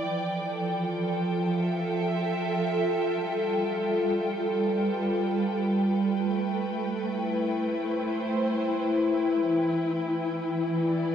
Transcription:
0.00 0.12 E3 medium
0.00 0.12 E4 medium
0.00 1.05 B4 medium
0.00 1.11 D5 medium
0.00 11.14 G5 medium
0.12 3.23 F3 medium
0.36 7.60 A4 medium
0.66 6.36 F4 medium
1.53 4.19 E5 medium
3.23 6.35 G3 medium
4.64 11.14 B4 medium
6.35 9.47 A3 medium
7.12 11.14 E4 medium
7.74 9.46 C5 medium
9.45 11.14 E3 medium
10.87 11.14 D5 medium

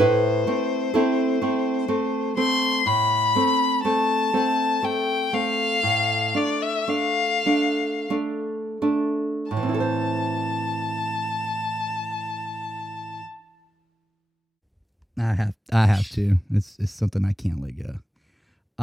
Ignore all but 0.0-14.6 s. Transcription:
0.00 0.46 A2 soft
0.00 0.91 E4 medium
0.00 0.91 B4 medium
0.00 2.33 C5 soft
0.47 0.91 A3 soft
0.47 0.91 C4 soft
0.94 1.38 A3 soft
0.94 1.38 C4 soft
0.94 1.85 E4 soft
0.94 1.85 A4 soft
1.42 1.85 A3 soft
1.42 1.85 C4 soft
1.88 2.33 A3 soft
1.88 2.33 C4 soft
2.37 2.82 A3 soft
2.37 2.82 C4 soft
2.37 2.88 C6 medium
2.86 3.34 A2 soft
2.86 3.85 B5 medium
3.35 3.81 A3 soft
3.35 3.81 C4 soft
3.85 4.30 A3 soft
3.85 4.30 C4 soft
3.85 4.86 A5 soft
4.33 4.79 A3 soft
4.33 4.79 C4 soft
4.83 5.28 A3 soft
4.83 5.29 C4 soft
4.83 5.36 G5 medium
5.33 5.79 A3 soft
5.33 5.79 C4 soft
5.33 6.38 F5 medium
5.83 6.33 A2 soft
6.34 6.84 A3 soft
6.34 6.84 D4 soft
6.34 6.64 D5 medium
6.62 6.91 E5 medium
6.88 7.42 A3 soft
6.88 7.42 D4 soft
6.88 8.11 F5 medium
7.46 8.06 A3 soft
7.46 8.06 D4 soft
8.10 8.77 A3 soft
8.10 8.77 D4 soft
8.82 9.48 A3 soft
8.82 9.48 D4 soft
9.51 13.20 A2 soft
9.51 13.21 A5 soft
9.57 13.26 E3 soft
9.63 13.32 C4 soft
9.69 13.38 E4 soft
9.74 9.80 A4 soft
9.80 13.49 C5 soft

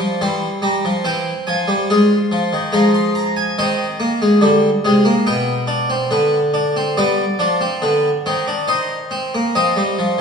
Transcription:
0.00 0.20 F3 medium
0.00 0.17 C4 medium
0.00 1.87 E4 medium
0.00 0.17 G5 medium
0.21 0.47 E3 medium
0.21 0.61 G3 medium
0.21 0.48 C6 medium
0.62 0.83 G3 medium
0.62 0.89 A#5 medium
0.85 1.05 F3 medium
1.04 1.31 E3 medium
1.04 2.70 C4 medium
1.04 1.32 G5 medium
1.47 1.68 F3 medium
1.47 2.70 G#5 medium
1.68 1.89 G3 medium
1.90 2.16 G#3 medium
1.90 3.55 F4 medium
2.32 2.52 F3 medium
2.53 2.73 D#3 medium
2.72 3.56 F3 medium
2.72 3.55 G#3 medium
2.72 2.94 A#5 medium
2.94 3.15 C6 medium
3.15 3.36 A#5 medium
3.36 3.58 G#5 medium
3.58 4.41 D#3 medium
3.58 3.85 C4 medium
3.58 5.23 D#5 medium
4.00 4.21 A#3 medium
4.22 4.43 G#3 medium
4.41 4.68 D3 medium
4.41 4.68 G3 medium
4.85 5.11 C3 medium
4.85 5.05 G#3 medium
5.05 5.26 A#3 medium
5.26 6.09 B2 medium
5.26 5.53 B3 loud
5.26 6.93 G5 medium
5.67 5.89 D4 loud
5.90 6.11 C4 medium
6.11 6.94 D3 medium
6.11 6.38 B3 medium
6.54 6.75 D4 medium
6.76 6.97 C4 medium
6.97 7.24 G3 medium
6.97 7.24 B3 loud
6.97 8.64 D5 medium
7.39 7.66 F3 medium
7.39 7.60 D4 medium
7.61 7.82 C4 medium
7.82 8.09 D3 medium
7.82 8.09 B3 medium
8.26 9.50 D#3 medium
8.26 8.46 C4 medium
8.47 8.68 D4 medium
8.68 8.95 D#4 loud
8.68 9.51 C5 medium
9.11 9.32 C4 medium
9.34 9.54 A#3 medium
9.55 9.75 F3 medium
9.55 10.21 C4 medium
9.55 10.21 D#5 medium
9.76 9.96 G3 medium
9.99 10.18 F3 medium

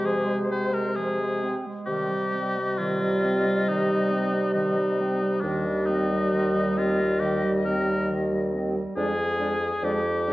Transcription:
0.00 1.56 C3 medium
0.00 0.27 F3 medium
0.00 1.57 G#3 medium
0.00 1.57 C5 medium
0.05 0.38 G#4 medium
0.26 0.51 G#3 medium
0.50 0.74 C4 medium
0.50 0.75 C5 medium
0.72 0.99 G#3 medium
0.72 0.98 A#4 medium
0.96 1.22 F3 medium
0.96 1.60 G#4 medium
1.20 1.45 G#3 medium
1.44 1.68 C4 medium
1.67 1.89 G#3 medium
1.86 5.39 C3 medium
1.86 2.14 D#3 medium
1.86 5.39 G3 medium
1.86 2.80 G4 medium
1.86 5.38 D#5 medium
2.13 2.36 G3 medium
2.35 2.60 C4 medium
2.58 2.82 G3 soft
2.78 3.03 D#3 medium
2.78 3.69 F4 medium
3.02 3.26 G3 medium
3.24 3.47 C4 medium
3.45 3.68 G3 medium
3.68 3.92 D#3 medium
3.68 4.54 D#4 medium
3.90 4.14 G3 medium
4.12 4.36 C4 medium
4.35 4.57 G3 medium
4.54 4.79 D#3 medium
4.54 5.42 D#4 medium
4.78 5.02 G3 medium
5.01 5.24 C4 medium
5.22 5.43 G3 medium
5.41 8.79 D#2 medium
5.41 5.68 D#3 medium
5.41 8.80 G3 medium
5.41 5.88 D4 medium
5.41 8.70 D#5 medium
5.66 5.91 G3 medium
5.86 6.14 C4 medium
5.86 6.79 D#4 medium
6.13 6.36 G3 medium
6.34 6.57 D#3 medium
6.55 6.80 G3 medium
6.78 7.02 C4 medium
6.78 7.21 F4 medium
7.01 7.22 G3 medium
7.20 7.45 D#3 medium
7.20 7.52 G4 medium
7.44 7.67 G3 medium
7.65 7.90 C4 medium
7.65 8.09 A#4 medium
7.89 8.13 G3 medium
8.11 8.34 D#3 medium
8.32 8.55 G3 medium
8.54 8.77 C4 medium
8.76 8.96 G3 medium
8.96 9.73 F2 medium
8.96 9.13 G#3 medium
8.96 9.12 D4 medium
8.96 9.85 G#4 loud
8.96 9.06 D5 medium
9.39 9.56 G#3 medium
9.39 9.56 D4 medium
9.39 9.49 D5 medium
9.82 10.32 F2 medium
9.82 10.00 G#3 medium
9.82 9.99 D4 medium
9.82 10.32 G4 medium
9.82 9.92 D5 medium
10.27 10.32 G#3 medium
10.27 10.32 D4 medium
10.27 10.32 D5 medium

